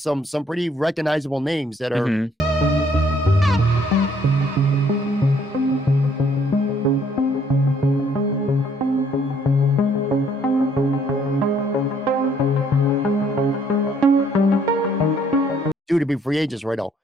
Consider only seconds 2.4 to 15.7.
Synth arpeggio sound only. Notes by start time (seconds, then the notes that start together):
2.61 D3
2.94 D#2
3.26 G2
3.59 A#2
3.91 G3
4.24 C#3
4.57 C#3
4.89 G#3
5.22 C#3
5.55 C4
5.87 C#3
6.20 C#3
6.52 G#3
6.85 C#3
7.18 C4
7.50 C#3
7.83 C#3
8.15 G#3
8.48 C#3
8.81 C4
9.13 C#3
9.46 C#3
9.78 G#3
10.11 C#3
10.44 C4
10.77 C#3
11.09 C#3
11.42 G#3
11.74 C#3
12.07 C4
12.39 C#3
12.72 C#3
13.05 G#3
13.37 C#3
13.70 G#3
14.03 C#4
14.35 G3
14.68 A#4
15.00 D#3
15.33 C#4
15.65 D#3